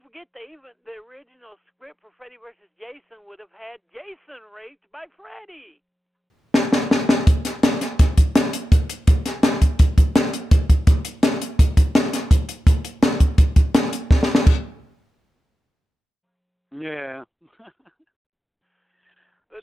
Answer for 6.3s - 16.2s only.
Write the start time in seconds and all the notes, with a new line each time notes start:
6.54 snare
6.73 snare
6.91 snare
7.09 snare
7.27 kick, closed hi-hat
7.45 snare, closed hi-hat
7.63 snare, closed hi-hat
7.81 snare, closed hi-hat
7.99 kick, snare, closed hi-hat
8.18 kick, closed hi-hat
8.35 snare, closed hi-hat
8.53 closed hi-hat
8.72 kick, closed hi-hat
8.90 closed hi-hat
9.07 kick, closed hi-hat
9.26 snare, closed hi-hat
9.43 snare, closed hi-hat
9.62 kick, closed hi-hat
9.79 kick, closed hi-hat
9.98 kick, closed hi-hat
10.16 snare, closed hi-hat
10.33 closed hi-hat
10.51 kick, closed hi-hat
10.70 kick, closed hi-hat
10.87 kick, closed hi-hat
11.05 closed hi-hat
11.23 snare, closed hi-hat
11.42 closed hi-hat
11.59 kick, closed hi-hat
11.77 kick, closed hi-hat
11.95 snare, closed hi-hat
12.13 snare, closed hi-hat
12.31 kick, closed hi-hat
12.49 closed hi-hat
12.67 kick, closed hi-hat
12.85 closed hi-hat
13.03 snare, closed hi-hat
13.20 kick, closed hi-hat
13.38 kick, closed hi-hat
13.56 kick, closed hi-hat
13.75 snare, closed hi-hat
13.93 closed hi-hat
14.11 kick, snare
14.23 snare
14.35 snare
14.47 kick, crash